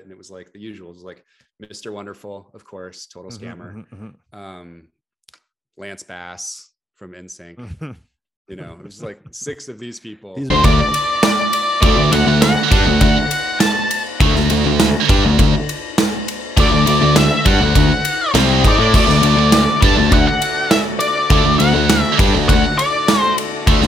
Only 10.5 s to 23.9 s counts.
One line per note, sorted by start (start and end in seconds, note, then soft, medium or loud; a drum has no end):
10.50 10.64 D2 medium
10.50 10.64 D3 medium
10.50 10.64 A3 medium
10.50 10.67 C5 medium
10.64 10.79 D2 medium
10.64 10.80 D3 medium
10.64 10.80 A3 medium
10.64 11.23 D5 medium
10.64 kick medium
10.64 ride medium
10.94 ride medium
11.23 11.81 D5 medium
11.23 snare loud
11.23 ride medium
11.53 ride medium
11.82 11.96 D2 medium
11.82 11.97 D3 medium
11.82 11.97 A3 loud
11.82 12.13 D5 medium
11.82 kick loud
11.82 ride loud
11.97 12.11 D2 medium
11.97 12.12 D3 medium
11.97 12.12 A3 medium
12.12 12.25 D2 medium
12.12 12.25 D3 medium
12.12 12.25 A3 medium
12.12 12.40 F#5 medium
12.12 ride medium
12.26 12.55 D2 medium
12.26 12.51 D3 medium
12.26 12.51 A3 medium
12.42 13.01 F#5 loud
12.42 snare loud
12.42 ride loud
12.71 12.85 G2 medium
12.71 12.86 G3 medium
12.71 12.86 D4 loud
12.71 kick loud
12.71 ride medium
12.86 13.00 D2 medium
12.86 13.00 D3 medium
12.86 13.00 A3 medium
13.01 13.15 D2 medium
13.01 13.17 D3 medium
13.01 13.17 A3 medium
13.01 13.60 F#5 loud
13.01 kick medium
13.01 ride loud
13.31 ride medium
13.60 14.02 A5 medium
13.60 snare loud
13.60 ride loud
13.91 ride medium
14.20 14.34 D2 medium
14.20 14.34 D3 medium
14.20 14.34 A3 medium
14.20 kick loud
14.20 ride loud
14.35 14.49 D2 medium
14.35 14.49 D3 medium
14.35 14.50 A3 medium
14.35 snare soft
14.50 14.64 D2 medium
14.50 14.65 D3 medium
14.50 14.65 A3 medium
14.50 ride medium
14.66 14.93 D2 medium
14.66 14.89 D3 medium
14.66 14.90 A3 medium
14.80 snare loud
14.80 ride loud
15.09 15.23 G2 medium
15.09 15.23 G3 medium
15.09 15.24 D4 loud
15.09 kick loud
15.09 ride medium
15.25 15.38 D2 medium
15.25 15.39 D3 medium
15.25 15.39 A3 medium
15.39 15.53 D2 medium
15.39 15.54 D3 medium
15.39 15.54 A3 medium
15.39 kick medium
15.39 ride loud
15.69 ride medium
15.98 snare loud
15.98 ride medium
16.28 ride medium
16.57 16.71 D2 loud
16.57 16.71 D3 medium
16.57 16.71 A3 medium
16.57 17.17 D5 medium
16.57 kick loud
16.57 ride loud
16.72 16.86 D2 medium
16.72 16.85 D3 medium
16.72 16.86 A3 medium
16.86 17.01 D2 medium
16.86 16.99 D3 medium
16.86 17.00 A3 medium
16.86 ride medium
17.01 17.29 D2 medium
17.01 17.25 D3 medium
17.01 17.25 A3 medium
17.16 17.45 E5 loud
17.16 snare loud
17.16 ride loud
17.46 17.60 G2 medium
17.46 17.60 G3 medium
17.46 17.60 D4 medium
17.46 18.31 F#5 medium
17.46 kick loud
17.46 ride medium
17.61 17.75 D2 medium
17.61 17.74 D3 medium
17.61 17.74 A3 medium
17.75 17.89 D2 medium
17.75 17.90 D3 medium
17.75 17.90 A3 medium
17.75 kick medium
17.75 ride loud
18.05 ride medium
18.34 18.62 C2 loud
18.34 18.63 C3 medium
18.34 18.63 G3 loud
18.34 18.64 C4 loud
18.34 snare loud
18.34 ride loud
18.64 18.78 G#2 loud
18.64 18.78 G#3 medium
18.64 18.79 D#4 medium
18.64 18.94 D5 medium
18.64 kick loud
18.64 ride medium
18.78 18.93 A2 medium
18.78 18.93 A3 medium
18.78 18.93 E4 medium
18.93 19.07 D2 medium
18.93 19.06 D3 medium
18.93 23.87 D3 medium
18.93 19.06 A3 loud
18.93 23.87 A3 medium
18.93 23.87 F#4 medium
18.93 23.87 D5 medium
18.93 19.80 D5 medium
18.93 kick loud
18.93 crash loud
19.07 19.22 D2 medium
19.07 19.21 D3 medium
19.07 19.22 A3 medium
19.07 snare soft
19.22 19.36 D2 medium
19.22 19.36 D3 medium
19.22 19.36 A3 medium
19.22 ride medium
19.37 19.65 D2 medium
19.37 19.61 D3 medium
19.37 19.62 A3 medium
19.52 snare loud
19.52 ride loud
19.81 19.96 G2 medium
19.81 19.96 G3 medium
19.81 19.96 D4 loud
19.81 kick loud
19.81 ride medium
19.85 20.13 A5 loud
19.96 20.11 D2 medium
19.96 20.10 D3 medium
19.96 20.11 A3 medium
20.11 20.26 D2 medium
20.11 20.27 D3 medium
20.11 20.27 A3 medium
20.11 20.26 F#5 loud
20.11 kick medium
20.11 ride medium
20.28 20.69 F#5 loud
20.42 ride medium
20.71 20.79 E5 medium
20.71 snare loud
20.71 ride medium
20.99 21.55 D5 medium
20.99 ride medium
21.30 21.44 D2 medium
21.30 21.43 D3 medium
21.30 21.44 A3 loud
21.30 kick loud
21.30 ride loud
21.45 21.59 D2 medium
21.45 21.59 D3 medium
21.45 21.59 A3 medium
21.59 21.74 D2 medium
21.59 21.72 D3 medium
21.59 21.73 A3 medium
21.59 22.02 F#5 medium
21.59 ride medium
21.73 22.02 D2 medium
21.73 21.98 D3 medium
21.73 21.98 A3 medium
21.90 snare loud
21.90 ride loud
22.02 22.15 E5 medium
22.18 22.33 G2 medium
22.18 22.33 G3 medium
22.18 22.33 D4 medium
22.18 kick loud
22.18 ride medium
22.34 22.48 D2 medium
22.34 22.47 D3 medium
22.34 22.48 A3 medium
22.48 22.63 D2 medium
22.48 22.64 D3 medium
22.48 22.64 A3 medium
22.48 22.79 F#5 loud
22.48 kick loud
22.48 ride loud
22.78 23.21 D5 medium
22.78 ride medium
23.08 snare loud
23.08 ride loud
23.21 23.34 C5 medium
23.38 ride medium
23.67 23.81 D2 medium
23.67 23.81 D3 medium
23.67 23.81 A3 loud
23.67 kick loud
23.67 ride loud
23.82 23.87 D2 medium
23.82 23.87 D3 medium
23.82 23.87 A3 medium
23.82 snare soft